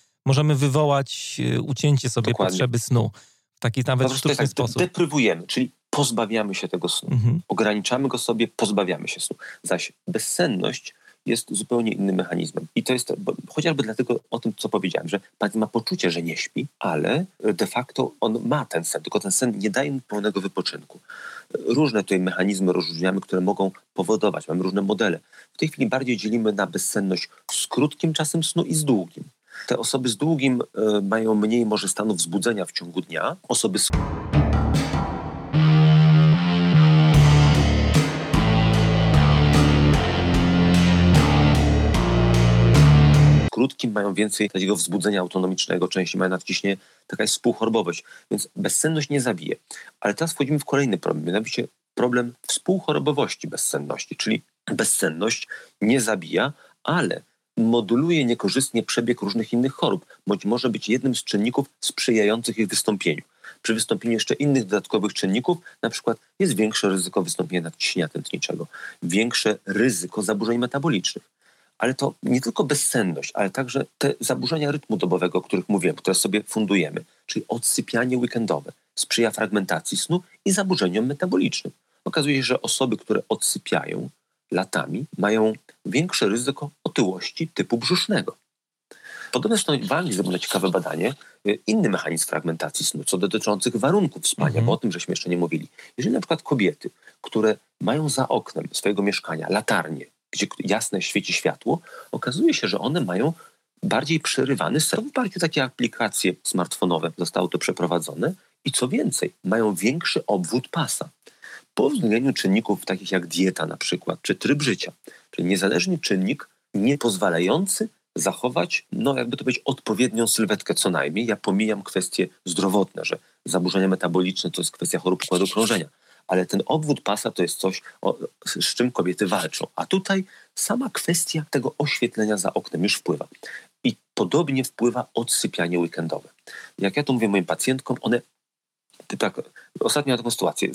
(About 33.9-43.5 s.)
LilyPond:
<<
  \new Staff \with { instrumentName = "Distorted electric guitar" } { \clef bass \time 4/4 \key d \minor \tempo 4 = 75 r8 d,8 r4 ees,4 f,8 ees,8 | d,8 d,8 r8 a,4 d,4 f,8~ | f,4 d,8 d,8 bes,4 d,8 d,8 | }
  \new Staff \with { instrumentName = "Distorted electric guitar" } { \clef bass \time 4/4 \key d \minor r8 d,8 r4 ees,4 f,8 ees,8 | d,8 d,8 r8 a,4 d,4 f,8~ | f,4 d,8 d,8 bes,4 d,8 d,8 | }
  \new Staff \with { instrumentName = "Picked electric bass" } { \clef bass \time 4/4 \key d \minor r8 d,,8 r2. | d,,8 d,,8 r8 a,,4 d,,4 f,,8~ | f,,4 d,,8 d,,8 bes,,4 d,,8 d,,8 | }
  \new DrumStaff \with { instrumentName = "Drums" } \drummode { \time 4/4 <bd tomfh>8 toml16 tomfh16 sn16 tomfh8. r4 r4 | <cymc bd>8 cymr8 <cymr sn>8 <bd cymr>8 cymr8 <bd cymr>8 <cymr sn>8 <bd cymr>8 | <bd cymr>8 cymr8 <cymr sn>8 cymr8 <bd cymr>8 cymr8 <cymr sn>8 cymr8 | }
>>